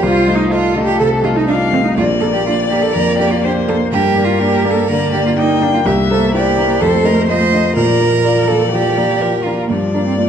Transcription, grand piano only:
0.03 C2
0.28 A3 D#5
0.52 F4 D#5
0.76 A3 D#5
1.00 C3
1.24 A3 D#5
1.49 F4 D#5
1.73 A3 D#5
1.97 A#1
2.23 A#3 D5
2.47 D4 D5
2.71 A#3 D5
2.95 F2
3.20 A#3 D5
3.44 D4 D5
3.68 A#3 D5
3.92 G2
4.16 A#3 D5
4.41 D4 D5
4.65 A#3 D5
4.89 D3
5.13 A#3 D5
5.38 D4 D5
5.61 A#3 D5
5.85 C2
6.10 A#3 C5
6.34 E4 C5
6.58 A#3 C5
6.81 F2
7.04 A3 D#5
7.29 F4 D#5
7.53 A3 D#5
7.76 A#2
8.00 A#3 D5
8.25 F4 D5
8.49 A#3 D5
8.73 F3
8.97 A#3 D5
9.21 F4 D5
9.46 A#3 D5
9.70 G2
9.94 A#3 D5
10.18 F4 D5

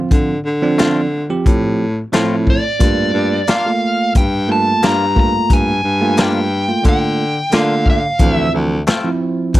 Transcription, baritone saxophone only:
0.11 D3
0.45 D3
1.46 A2
2.13 A2
2.80 G2
3.13 G2
4.15 G2
4.82 G2
5.50 G2
5.84 G2
6.84 D3
7.52 D3
8.19 D2
8.54 D2
9.55 D2

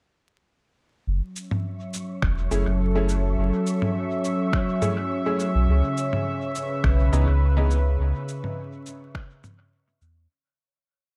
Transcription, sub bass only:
1.07 F#1
2.22 E1
2.51 F#1
2.67 F#1
3.38 F#1
5.55 B1
5.68 C#2
6.84 B1
7.13 C#2
7.28 C#2
7.99 C#2
10.02 E2

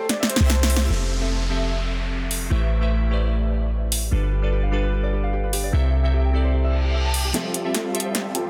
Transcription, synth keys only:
0.89 F3 C4 G4 A4 E5
1.20 F3 C4 G4 A4 E5
1.49 F3 C4 G4 A4 E5
2.50 A3 E4 G4 B4 C5 E5
2.81 A3 E4 G4 B4 C5 E5
3.09 A3 E4 G4 B4 C5
3.13 D5
4.11 G3 D4 F4 A4 B4
4.42 G3 D4 F4 A4 B4
4.71 G3 D4 F4 A4 B4
5.72 C3 C4 E4 A4 E5
6.03 C3 C4 E4 A4 E5
6.32 C3 C4 E4 A4 D5
7.33 F3 F4 G4 A4 E5
7.64 F3 F4 G4 A4 E5
7.94 F3 F4 G4 A4 E5

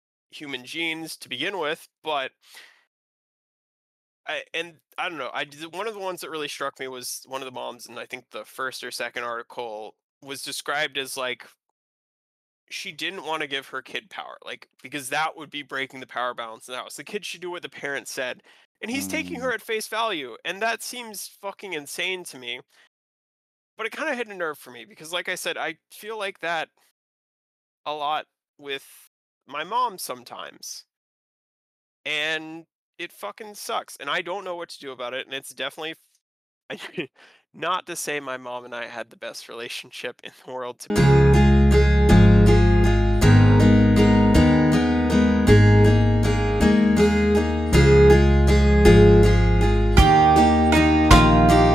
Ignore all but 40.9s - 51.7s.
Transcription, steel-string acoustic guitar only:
40.96 C#3 F3 G#3 F4 G#4
41.33 G#3 F4 G#4
41.71 F3 G#3 F4 G#4
42.09 C#3 F3 G#3 F4 G#4
42.46 F3 G#3 F4 G#4
42.84 G#3 F4 G#4
43.21 G#2 D#3 G#3 B3 D#4 A#4
43.60 G#3 B3 D#4 A#4
43.96 G#3 B3 D#4 A#4
44.34 G#2 D#3 G#3 B3 D#4 A#4
44.72 G#3 B3 D#4 A#4
45.10 G#3 B3 D#4 A#4
45.47 G#3 A#3 D#4 G#4
45.84 A#3 D#4 G#4
46.23 G#3 A#3 D#4 G#4
46.61 G#3 A#3 D#4 G#4
46.97 G#3 A#3 D#4 G#4
47.35 A#3 D#4 G#4
47.73 C#3 F3 G#3 F4 G#4
48.10 G#3 F4 G#4
48.47 F3 G#3 F4 G#4
48.85 C#3 F3 G#3 F4 G#4
49.23 F3 G#3 F4 G#4
49.61 G#3 F4 G#4
49.98 D#3 A#3 D#4 G4
50.36 A#3 D#4 G4
50.74 D#3 A#3 D#4 G4
51.11 D#3 A#3 D#4 G4
51.49 D#3 A#3 D#4 G4

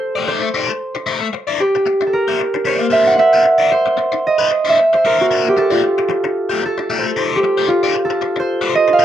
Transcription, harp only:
Already playing: A4 C5
0.28 C5
1.60 G4
2.07 A4
2.13 A#4
2.67 C5
2.92 E5
3.07 F#5
3.19 E5
3.72 C5
4.27 D#5
4.69 E5
4.94 C5
5.06 A#4
5.21 F#4
5.48 G4
5.58 A4
5.72 F4
6.65 A4
6.99 C5
7.36 G4
7.68 F4
8.05 A4
8.40 C5
8.75 D#5
8.93 F5

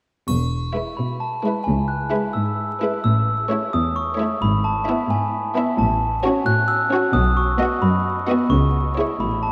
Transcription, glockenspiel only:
0.28 C#6
0.97 B5
1.20 A5
1.64 G#5
1.88 F#6
2.33 E6
3.04 E6
3.73 D#6
3.96 C#6
4.42 B5
4.64 A5
5.10 G#5
5.79 A5
6.46 F#6
6.68 E6
7.13 D#6
7.37 C#6
7.82 B5
8.50 C#6
9.20 B5
9.43 A5

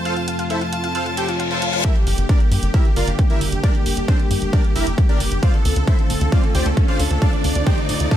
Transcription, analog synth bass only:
2.07 G1
2.18 G1
2.52 G2
2.63 G1
2.96 G1
3.08 G1
3.41 G1
3.52 G1
3.86 G1
3.97 G1
4.31 G2
4.42 G1
4.75 G1
4.87 G1
5.20 G1
5.31 G1
5.65 D2
5.76 D2
6.10 D1
6.21 D2
6.55 D2
6.66 D2
6.99 D2
7.11 D2
7.44 D2
7.55 D2
7.89 D1
8.00 D2

